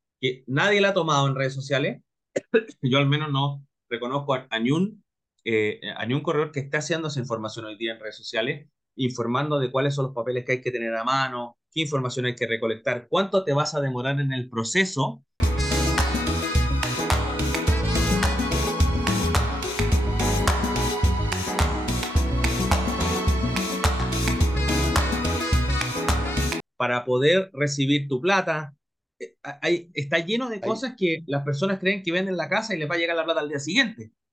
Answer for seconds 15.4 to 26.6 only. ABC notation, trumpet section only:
X:1
M:4/4
L:1/16
Q:"Swing 16ths" 1/4=107
K:C#m
V:1 name="Trumpet section"
z G3 F2 z G2 z6 z | E G3 B B z8 z2 | z16 | z16 |
z G3 F2 z G2 F2 z2 F2 z |]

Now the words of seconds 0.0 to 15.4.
que nadie la ha tomado en redes sociales. Yo al menos no reconozco a, ni un, eh, a ni un corredor que esté haciendo esa información hoy día en redes sociales, informando de cuáles son los papeles que hay que tener a mano, qué información hay que recolectar, cuánto te vas a demorar en el proceso